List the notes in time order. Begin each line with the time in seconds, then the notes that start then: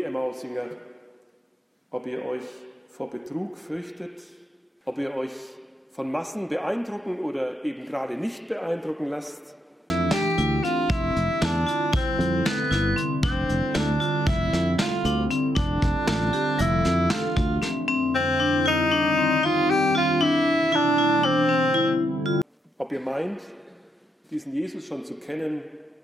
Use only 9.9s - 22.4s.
Already playing: F2 E4
10.11 G4, snare, closed hi-hat
10.38 D2 E4, closed hi-hat
10.63 C4 F4, closed hi-hat
10.89 F1 C4 E4, kick, closed hi-hat
11.16 F1, closed hi-hat
11.41 E2 D4 E4, snare, closed hi-hat
11.66 F4, closed hi-hat
11.93 C4 E4, kick, closed hi-hat
12.19 F2, closed hi-hat
12.46 B3 A4, snare, closed hi-hat
12.71 G1 E4, snare, closed hi-hat
12.96 C4, closed hi-hat
13.23 F1 C4 D4, kick, closed hi-hat
13.49 F1, closed hi-hat
13.74 D2 D4 E4, snare, closed hi-hat
14.00 F4, closed hi-hat
14.26 F1 E4, kick, closed hi-hat
14.53 F2, snare, closed hi-hat
14.78 F4, snare, closed hi-hat
15.05 D2 D4, closed hi-hat
15.30 C4, closed hi-hat
15.55 F1 D4, kick, closed hi-hat
15.82 F1, kick, closed hi-hat
16.07 A1 F4, snare, closed hi-hat
16.33 G4, closed hi-hat
16.58 F1 F3 E4, closed hi-hat
16.85 F2, snare, closed hi-hat
17.10 F4 A4, snare, closed hi-hat
17.36 D2 F4, kick, closed hi-hat
17.62 C4, snare, closed hi-hat
17.88 C4
18.15 C4
18.40 D4
18.66 D#4 E4
18.92 D4
19.18 C4
19.43 D#4 F4
19.70 G4
19.95 F4
20.21 D4 E4
20.72 D4 E4
20.98 E4
21.23 C4 D4
21.49 C4
21.74 E4
22.26 F4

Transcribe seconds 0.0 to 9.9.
Emmaus-Jünger, ob ihr euch vor Betrug fürchtet, ob ihr euch von Massen beeindrucken oder eben gerade nicht beeindrucken lasst,